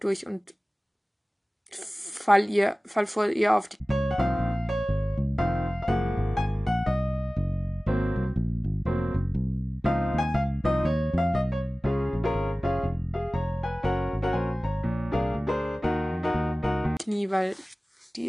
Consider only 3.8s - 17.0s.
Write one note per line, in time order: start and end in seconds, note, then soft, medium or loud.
3.89 4.14 C#2 loud
3.89 4.11 C#5 medium
4.11 4.19 F#5 medium
4.18 4.35 C2 medium
4.18 4.49 D#3 soft
4.18 4.49 F3 soft
4.18 4.49 C4 medium
4.18 4.65 F5 loud
4.39 4.81 A#1 medium
4.69 5.15 C#5 medium
4.88 5.14 G#1 medium
5.17 5.35 C#2 medium
5.38 5.80 F1 medium
5.38 5.65 D#3 soft
5.38 5.65 F3 soft
5.38 5.65 C4 medium
5.38 5.79 F5 medium
5.82 5.88 F5 medium
5.88 6.13 F#1 loud
5.88 6.63 F3 medium
5.88 6.64 G#3 soft
5.88 6.64 A#3 medium
5.88 6.39 F#5 medium
6.17 6.34 G#1 medium
6.37 6.63 G#1 medium
6.37 6.44 G#5 medium
6.67 6.84 A#1 medium
6.67 6.88 F#5 medium
6.86 7.29 C2 medium
6.86 8.12 D#5 medium
7.36 7.79 F#1 loud
7.86 8.12 G#1 loud
7.86 8.22 F#3 medium
7.86 8.23 A#3 soft
7.86 8.23 C4 medium
8.16 8.33 C2 medium
8.36 8.61 A#1 medium
8.64 8.82 G#1 medium
8.85 9.11 F1 medium
8.85 9.12 F#3 soft
8.85 9.13 A#3 soft
8.85 9.13 C4 soft
9.14 9.32 F#1 medium
9.34 9.77 C2 loud
9.84 10.10 C#2 loud
9.84 10.21 F3 medium
9.84 10.21 C4 soft
9.84 10.21 D#4 medium
9.84 10.16 F5 medium
10.13 10.31 D#2 medium
10.18 10.34 G#5 loud
10.34 10.59 C#2 loud
10.34 10.41 F5 medium
10.64 10.81 C2 medium
10.64 10.83 F3 medium
10.64 10.83 C4 soft
10.64 10.83 D#4 medium
10.64 10.86 D#5 loud
10.84 11.09 D#2 medium
10.84 11.19 C#5 medium
11.13 11.31 F2 medium
11.18 11.35 F5 medium
11.34 11.76 C2 medium
11.34 11.40 D#5 medium
11.52 11.58 C#5 medium
11.84 12.09 C#2 medium
11.84 12.60 C#3 medium
11.84 12.13 C#4 medium
11.84 12.13 F4 medium
11.84 12.14 G#4 medium
11.84 12.14 F5 medium
12.13 12.31 A#1 medium
12.24 12.48 C#4 medium
12.24 12.48 F4 medium
12.24 12.49 G#4 medium
12.24 12.49 A#4 medium
12.34 12.59 G#1 medium
12.63 12.81 F#1 medium
12.63 12.84 C#4 medium
12.63 12.84 F4 medium
12.63 12.84 G#4 medium
12.63 12.84 F5 medium
12.83 13.26 F1 medium
13.14 13.33 G#4 soft
13.14 13.33 F5 medium
13.33 13.76 F1 medium
13.33 13.62 C#5 medium
13.33 13.62 A#5 medium
13.63 14.11 B4 soft
13.63 14.11 G#5 medium
13.83 14.09 F#1 medium
13.83 14.13 C#4 medium
13.83 14.13 F#4 medium
13.83 14.13 A#4 medium
13.83 14.13 F#5 medium
14.13 14.30 G#1 medium
14.22 14.47 C#4 medium
14.22 14.48 F#4 medium
14.22 14.48 A#4 medium
14.22 14.34 F#5 medium
14.33 14.59 A#1 medium
14.33 14.62 C5 soft
14.33 14.61 G#5 medium
14.63 14.81 G#1 medium
14.63 15.12 C#5 soft
14.63 15.11 A#5 medium
14.83 15.09 A#1 medium
14.83 15.59 A#2 medium
15.12 15.31 C2 medium
15.12 15.33 D4 medium
15.12 15.33 G#4 medium
15.12 15.33 A#4 medium
15.12 15.34 F5 medium
15.34 15.77 D2 medium
15.47 15.73 D4 medium
15.47 15.73 G#4 medium
15.47 15.73 A#4 medium
15.47 15.73 C5 medium
15.82 16.14 D#2 medium
15.82 16.59 D#3 medium
15.82 16.12 D#4 medium
15.82 16.13 F#4 medium
15.82 16.13 A#4 medium
15.82 16.13 F#5 medium
16.14 16.31 F2 medium
16.23 16.48 D#4 medium
16.23 16.48 F#4 medium
16.23 16.49 A#4 medium
16.23 16.49 F#5 medium
16.34 16.59 D#2 medium
16.63 16.81 C#2 medium
16.63 16.84 D#4 medium
16.63 16.84 F#4 medium
16.63 16.84 A#4 medium
16.63 16.84 F#5 medium
16.84 16.97 D#2 medium
16.84 16.97 D#3 medium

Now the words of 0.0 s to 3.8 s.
durch und fall ihr, fall vor ihr auf die